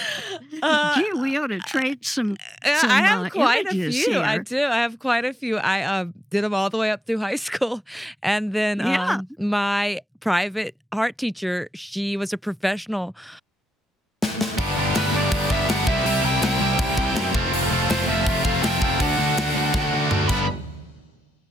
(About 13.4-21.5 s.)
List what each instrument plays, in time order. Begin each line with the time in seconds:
14.22 snare
14.41 snare
14.57 picked electric bass G1, distorted electric guitar G2 D3 G3 B3 D4 G4, kick, open hi-hat
14.77 picked electric bass G1, distorted electric guitar G2 D3 G3 B3 D4 G4
14.94 picked electric bass G1, distorted electric guitar G2 D3 G3 B3 D4 G4, lead electric guitar B4, snare, open hi-hat
15.13 picked electric bass G1, distorted electric guitar G2 D3 G3 B3 D4 G4, lead electric guitar D5
15.31 picked electric bass G1, distorted electric guitar G2 D3 G3 B3 D4 G4, kick, open hi-hat
15.48 picked electric bass G1, distorted electric guitar G2 D3 G3 B3 D4 G4, lead electric guitar E5, kick
15.67 picked electric bass G1, distorted electric guitar G2 D3 G3 B3 D4 G4, lead electric guitar F#5, snare, open hi-hat
15.86 picked electric bass C2, distorted electric guitar C3 G3 C4 E4 G4, lead electric guitar E5, kick
16.04 picked electric bass C2, distorted electric guitar C3 G3 C4 E4 G4, open hi-hat
16.23 picked electric bass C2, distorted electric guitar C3 G3 C4 E4 G4, lead electric guitar G5
16.40 picked electric bass C2, distorted electric guitar C3 G3 C4 E4 G4, lead electric guitar G5, snare, open hi-hat
16.60 picked electric bass C2, distorted electric guitar C3 G3 C4 E4 G4
16.78 picked electric bass C2, distorted electric guitar C3 G3 C4 E4 G4, kick, open hi-hat
16.97 picked electric bass C2, distorted electric guitar C3 G3 C4 E4 G4, kick
17.14 picked electric bass F#2, distorted electric guitar C3 G3 C4 E4 G4, snare, open hi-hat
17.34 picked electric bass F1, distorted electric guitar F3 A3 C4 F4, kick
17.52 picked electric bass F1, distorted electric guitar F3 A3 C4 F4, open hi-hat
17.71 picked electric bass F1, distorted electric guitar F3 A3 C4 F4
17.89 picked electric bass F1, distorted electric guitar F3 A3 C4 F4, lead electric guitar C5, snare, open hi-hat
18.07 picked electric bass F1, distorted electric guitar F3 A3 C4 F4, lead electric guitar E5
18.26 picked electric bass F1, distorted electric guitar F3 A3 C4 F4, kick, open hi-hat
18.44 picked electric bass F1, distorted electric guitar F3 A3 C4 F4, lead electric guitar F5, kick
18.63 picked electric bass F1, distorted electric guitar F3 A3 C4 F4, lead electric guitar G5, snare, open hi-hat
18.82 picked electric bass F1, distorted electric guitar F3 A3 C4 F4, kick
18.99 picked electric bass D2, distorted electric guitar D3 A3 D4 F#4, lead electric guitar F#5, kick, open hi-hat
19.18 picked electric bass D2, distorted electric guitar D3 A3 D4 F#4
19.37 picked electric bass D2, distorted electric guitar D3 A3 D4 F#4, snare, open hi-hat
19.56 picked electric bass D2, distorted electric guitar D3 A3 D4 F#4
19.73 picked electric bass D2, distorted electric guitar D3 A3 D4 F#4, kick, snare
19.92 picked electric bass D2, distorted electric guitar D3 A3 D4 F#4
20.11 picked electric bass D2, distorted electric guitar D3 A3 D4 F#4, mid tom
20.28 picked electric bass G1, distorted electric guitar G2 D3 G3 B3 D4, lead electric guitar B5, kick, crash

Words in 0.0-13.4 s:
uh, Gee, we ought to trade some. some I have uh, quite a few. Here. I do. I have quite a few. I um, did them all the way up through high school, and then yeah. um, my private art teacher, she was a professional